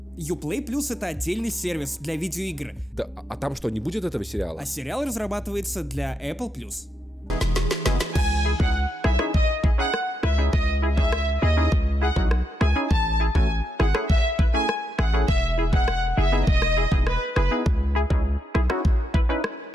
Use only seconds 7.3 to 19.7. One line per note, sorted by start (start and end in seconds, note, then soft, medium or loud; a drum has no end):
7.30 8.13 E3 medium
7.30 8.13 D#4 medium
7.30 8.13 G#4 medium
7.41 7.67 E1 medium
7.41 snare medium
7.41 shaker medium
7.56 snare medium
7.56 high woodblock medium
7.56 shaker medium
7.71 snare medium
7.71 shaker medium
7.85 7.99 F#1 medium
7.85 7.97 B3 medium
7.85 7.98 D#4 medium
7.85 7.98 E4 medium
7.85 7.98 G#4 loud
7.85 snare loud
7.85 closed hi-hat medium
7.85 cabasa medium
7.85 shaker medium
8.00 snare medium
8.00 shaker medium
8.15 8.54 C#2 loud
8.15 8.39 G#5 loud
8.15 kick loud
8.15 crash medium
8.45 8.51 E4 medium
8.45 8.51 G#4 medium
8.60 8.86 C#2 loud
8.60 8.72 C#4 medium
8.60 8.72 D#4 medium
8.60 8.72 E4 medium
8.60 8.72 G#4 medium
8.60 8.72 F#5 medium
8.60 kick medium
9.04 9.18 B1 loud
9.04 9.10 E4 medium
9.04 9.11 G#4 medium
9.04 9.16 E5 medium
9.04 cross-stick medium
9.19 9.31 C#4 medium
9.19 9.31 D#4 medium
9.19 9.31 E4 medium
9.19 9.31 G#4 medium
9.19 cross-stick medium
9.34 9.46 D#5 medium
9.34 kick medium
9.63 9.70 E4 medium
9.63 9.70 G#4 medium
9.63 kick medium
9.78 9.90 C#4 medium
9.78 9.91 D#4 medium
9.78 9.91 E4 medium
9.78 9.91 G#4 medium
9.78 9.91 F#5 medium
9.94 cross-stick medium
10.23 10.49 C#2 loud
10.23 10.29 E4 medium
10.23 10.30 B4 medium
10.23 10.35 E5 medium
10.23 cross-stick medium
10.38 10.50 C#4 medium
10.38 10.50 D#4 medium
10.38 10.50 E4 medium
10.38 10.50 G#4 medium
10.53 11.38 C#2 loud
10.53 10.65 D#5 medium
10.53 kick loud
10.82 10.88 E4 medium
10.82 10.89 G#4 medium
10.97 11.09 C#4 medium
10.97 11.09 D#4 medium
10.97 11.10 E4 medium
10.97 11.10 G#4 medium
10.97 11.21 E5 medium
10.97 kick medium
11.12 cross-stick loud
11.42 11.68 D#2 medium
11.42 11.48 E4 medium
11.42 11.48 G#4 medium
11.42 11.65 D#5 medium
11.57 11.69 C#4 medium
11.57 11.69 D#4 medium
11.57 11.69 E4 medium
11.57 11.69 G#4 medium
11.72 12.11 C#2 loud
11.72 kick medium
12.02 12.08 E4 medium
12.02 12.08 G#4 medium
12.02 12.13 F#5 medium
12.16 12.42 B1 medium
12.16 12.28 C#4 medium
12.16 12.28 D#4 medium
12.16 12.29 E4 medium
12.16 12.29 F#4 medium
12.16 kick loud
12.31 cross-stick medium
12.61 12.74 C#2 loud
12.61 12.67 E4 medium
12.61 12.67 G#4 medium
12.61 12.73 G#5 medium
12.61 cross-stick medium
12.75 12.88 C#4 medium
12.75 12.88 D#4 medium
12.75 12.88 E4 medium
12.75 12.88 G#4 medium
12.91 13.30 A1 loud
12.91 13.14 A5 loud
12.91 kick loud
13.20 13.26 E4 medium
13.20 13.27 G#4 medium
13.35 13.61 A1 medium
13.35 13.47 A3 medium
13.35 13.47 C#4 medium
13.35 13.47 E4 medium
13.35 13.47 F#4 medium
13.35 13.47 G#5 medium
13.35 kick medium
13.79 13.93 G#1 medium
13.79 13.86 E4 medium
13.79 13.86 G#4 medium
13.79 13.92 F#5 medium
13.79 cross-stick medium
13.94 14.06 A3 medium
13.94 14.07 C#4 medium
13.94 14.07 E4 medium
13.94 14.07 G#4 medium
13.94 cross-stick loud
14.10 14.21 E5 medium
14.10 kick medium
14.39 14.45 E4 medium
14.39 14.45 B4 medium
14.39 kick medium
14.54 14.66 A3 medium
14.54 14.66 C#4 medium
14.54 14.66 E4 medium
14.54 14.66 G#4 medium
14.54 14.66 G#5 medium
14.69 cross-stick medium
14.98 15.25 A1 medium
14.98 15.04 E4 medium
14.98 15.05 G#4 medium
14.98 15.10 F#5 medium
14.98 cross-stick medium
15.13 15.25 A3 medium
15.13 15.25 C#4 medium
15.13 15.26 E4 medium
15.13 15.26 G#4 medium
15.28 16.13 E1 loud
15.28 15.40 E5 loud
15.28 kick loud
15.58 15.64 E4 medium
15.58 15.64 G#4 medium
15.72 15.85 B3 medium
15.72 15.85 D#4 medium
15.72 15.85 E4 medium
15.72 15.85 G#4 medium
15.72 15.96 F#5 medium
15.72 kick medium
15.88 cross-stick medium
16.17 16.43 F#1 medium
16.17 16.23 E4 medium
16.17 16.24 G#4 medium
16.17 16.40 E5 medium
16.32 16.44 B3 medium
16.32 16.44 D#4 medium
16.32 16.44 E4 medium
16.32 16.45 G#4 medium
16.47 16.86 E1 loud
16.47 16.89 D#5 loud
16.47 kick medium
16.62 cross-stick medium
16.77 16.83 E4 medium
16.77 16.83 G#4 medium
16.91 17.18 E1 medium
16.91 17.03 B3 medium
16.91 17.04 D#4 medium
16.91 17.04 E4 medium
16.91 17.04 G#4 medium
16.91 kick loud
17.07 17.18 B4 medium
17.07 cross-stick medium
17.36 17.49 F#1 medium
17.36 17.42 E4 medium
17.36 17.43 G#4 medium
17.36 17.48 B4 medium
17.36 cross-stick medium
17.51 17.63 B3 medium
17.51 17.63 D#4 medium
17.51 17.63 E4 medium
17.51 17.63 G#4 medium
17.66 18.05 C#2 loud
17.66 kick loud
17.95 18.01 E4 medium
17.95 18.02 G#4 loud
18.10 18.36 C#2 loud
18.10 18.22 C#4 medium
18.10 18.22 D#4 medium
18.10 18.23 E4 medium
18.10 18.23 G#4 medium
18.10 kick medium
18.54 18.68 B1 loud
18.54 18.61 E4 medium
18.54 18.61 G#4 loud
18.54 cross-stick medium
18.69 18.82 C#4 medium
18.69 18.82 D#4 medium
18.69 18.82 E4 medium
18.69 18.82 F#4 medium
18.69 cross-stick loud
18.85 kick medium
19.14 19.20 E4 medium
19.14 19.21 B4 loud
19.14 kick medium
19.29 19.41 C#4 medium
19.29 19.41 D#4 medium
19.29 19.41 E4 medium
19.29 19.41 B4 medium
19.44 cross-stick medium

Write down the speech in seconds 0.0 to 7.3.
Uplay Plus это отдельный сервис для видеоигр. Да, а там что, не будет этого сериала? А сериал разрабатывается для Apple Plus.